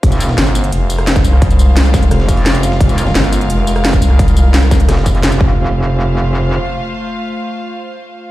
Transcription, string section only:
\new Staff \with { instrumentName = "String section" } { \time 4/4 \key f \minor \tempo 4 = 173 << { <aes f' f''>1~ | <aes f' f''>1~ | <aes f' f''>1~ | <aes f' f''>2.~ <aes f' f''>8 <a f' c'' f''>8~ |
<a f' c'' f''>1~ | <a f' c'' f''>1 | } \\ { c''1~ | c''1 | bes'1~ | bes'2.~ bes'8 r8 |
r1 | r1 | } >> }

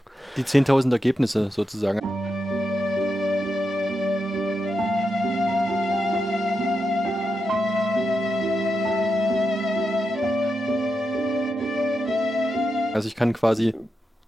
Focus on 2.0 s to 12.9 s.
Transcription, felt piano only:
\new Staff \with { instrumentName = "Felt piano" } { \time 6/8 \key g \dorian \tempo 4. = 44 << { bes''2. | a''8. bes''16 a''16 g''16 f''4 g''8 | c'''4. a''4. | f''4. r4. | } \\ { g,8 <bes g'>8 <d' g'>8 <d' g'>8 <bes g'>8 <d' g'>8 | a,8 <c' g'>8 <f' g'>8 <f' g'>8 <c' g'>8 <f' g'>8 | a,8 <c' g'>8 <e' g'>8 <e' g'>8 <c' g'>8 <e' g'>8 | a,8 <c' a'>8 <d' a'>8 <d' a'>8 <c' a'>8 <d' a'>8 | } >> }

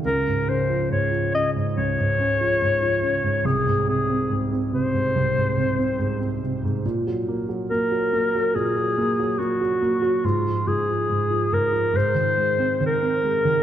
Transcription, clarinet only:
\new Staff \with { instrumentName = "Clarinet" } { \time 4/4 \key des \major \tempo 4 = 71 bes'8 c''8 des''8 ees''8 des''2 | aes'8 aes'8 r8 c''2 r8 | r4 bes'4 aes'4 ges'4 | f'8 aes'4 bes'8 c''4 bes'4 | }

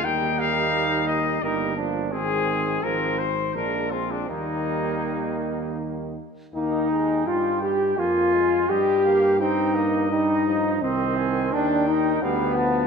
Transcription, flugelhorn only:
\new Staff \with { instrumentName = "Flugelhorn" } { \time 3/4 \key ees \major \tempo 4 = 85 ees'2 ees'8 d'8 | c'4 c'8 r8 d'8 c'8 | bes2~ bes8 r8 | ees'4 f'8 g'8 f'4 |
g'4 ees'4 ees'4 | c'4 d'8 ees'8 b4 | }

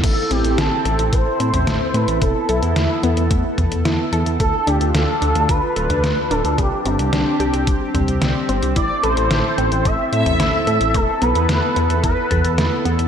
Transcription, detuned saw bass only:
\new Staff \with { instrumentName = "Detuned saw bass" } { \clef bass \time 4/4 \key a \minor \tempo 4 = 110 a,,16 r16 a,,16 a,,16 a,,16 r16 a,,16 a,,16 a,,16 r16 a,16 a,,16 a,,16 r16 a,16 a,,16 | e,,16 r16 b,,16 e,16 e,16 r16 e,16 e,16 e,16 r16 e,16 e,16 e,16 r16 e,16 e,16 | d,16 r16 d,16 d,16 d,16 r16 d,16 d,16 d,16 r16 d,,16 d,16 d,16 r16 d,,16 d,16 | c,16 r16 g,,16 c,16 c,16 r16 c,16 c,16 c,16 r16 c,16 c,16 c,16 r16 g,,16 c,16 |
a,,16 r16 a,,16 a,,16 a,,16 r16 a,,16 a,,16 a,,16 r16 a,16 a,,16 a,,16 r16 a,16 a,,16 | e,,16 r16 b,,16 e,16 e,16 r16 e,16 e,16 e,16 r16 e,16 e,16 e,16 r16 e,16 e,16 | }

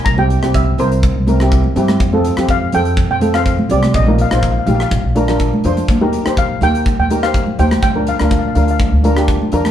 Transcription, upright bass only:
\new Staff \with { instrumentName = "Upright bass" } { \clef bass \time 4/4 \key bes \mixolydian \tempo 4 = 124 c,8. c,8. c,8. c,4~ c,16 g,8 | f,8. f,8. f,8. f,4~ f,16 c,8 | bes,,8. bes,,8. bes,,8 bes,,16 bes,,4~ bes,,16 f,8 | ees,8. ees,8. ees,8. ees,4~ ees,16 ees,8 |
d,8. d,8. d,8. d,4~ d,16 fes,8 | }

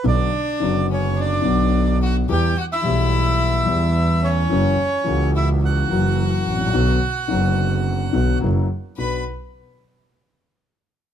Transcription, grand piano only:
\new Staff \with { instrumentName = "Grand piano" } { \clef bass \time 4/4 \key b \minor \tempo 4 = 108 << { <b,, b, d fis b fis'>8 r8 <fis,, fis, d fis b fis'>4. <b,, b, d fis b fis'>4. | <e, e g b g'>8 r8 <b,, b, e g b g'>4. <e, e g b g'>4. | <fis, e fis ais cis' fis'>8 r8 <cis, cis e ais cis' fis'>4. <fis, e fis ais cis' fis'>4. | <b,, b, d fis b fis'>8 r8 <fis,, fis, d fis b fis'>4. <b,, b, d fis b fis'>8 <fis, cis fis ais e'>8 r8 |
<b,, b d' fis'>8 r2. r8 | } \\ { r1 | r1 | r2. r8 r32 gis,,32 a,,32 ais,,32 | r1 |
r1 | } >> }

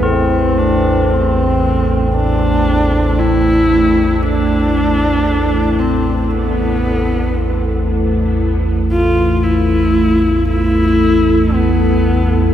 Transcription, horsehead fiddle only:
\new Staff \with { instrumentName = "Horsehead fiddle" } { \time 4/4 \key a \minor \tempo 4 = 58 c'8 d'8 c'4 d'4 e'4 | d'4. c'8 b4. r8 | r8 f'8 e'4 e'4 b4 | }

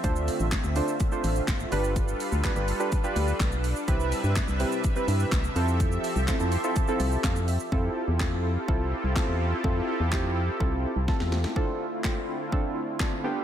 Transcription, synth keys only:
\new Staff \with { instrumentName = "Synth keys" } { \time 4/4 \key f \lydian \tempo 4 = 125 << { r1 | r1 | r1 | r4. c'''8 a''4 f''8 e''8 |
r1 | r1 | r1 | } \\ { <d' f' a' c''>4 r8 <d' f' a' c''>8 r16 <d' f' a' c''>8. r8 <d' f' g' b'>8~ | <d' f' g' b'>8. r16 <d' f' g' b'>16 <d' f' g' b'>16 r16 <d' f' g' b'>16 r16 <d' f' g' b'>4 r8. | <c' e' g' b'>4 r8 <c' e' g' b'>8 r16 <c' e' g' b'>8. r8 <c' e' f' a'>8~ | <c' e' f' a'>8. r16 <c' e' f' a'>16 <c' e' f' a'>16 r16 <c' e' f' a'>16 r16 <c' e' f' a'>4 r8. |
<c' e' f' a'>8 r8 <c' e' f' a'>8 r8 <c' e' f' a'>8 r8 <c' e' f' a'>8 r8 | <c' e' f' a'>8 r8 <c' e' f' g'>8 r8 <c' e' f' a'>8 r8 <c' e' f' a'>8 r8 | <c' d' f' a'>8 r8 <c' d' f' a'>8 r8 <c' d' f' a'>8 r8 <c' d' f' a'>8 <b d' f' g'>8 | } >> }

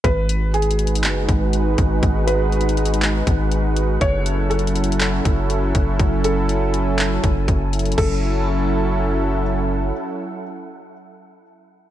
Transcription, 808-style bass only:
\new Staff \with { instrumentName = "808-style bass" } { \clef bass \time 4/4 \key fis \dorian \tempo 4 = 121 gis,,2 fis,,8 gis,,4 gis,,8 | gis,,2~ gis,,8 gis,,4. | fis,,2~ fis,,8 fis,,4 fis,,8 | fis,,2~ fis,,8 fis,,8 fis,,4 |
fis,,1 | r1 | }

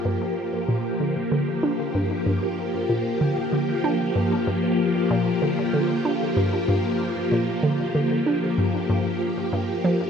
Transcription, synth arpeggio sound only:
\new Staff \with { instrumentName = "Synth arpeggio sound" } { \clef bass \time 4/4 \key g \minor \tempo 4 = 95 g,8 r8 bes,8 d8 d8 d'8 g,8 g,8 | r8 bes,8 d8 d8 d'8 g,8 g,8 r8 | bes,8 d8 d8 d'8 g,8 g,8 r8 bes,8 | d8 d8 d'8 g,8 g,8 r8 g,8 f8 | }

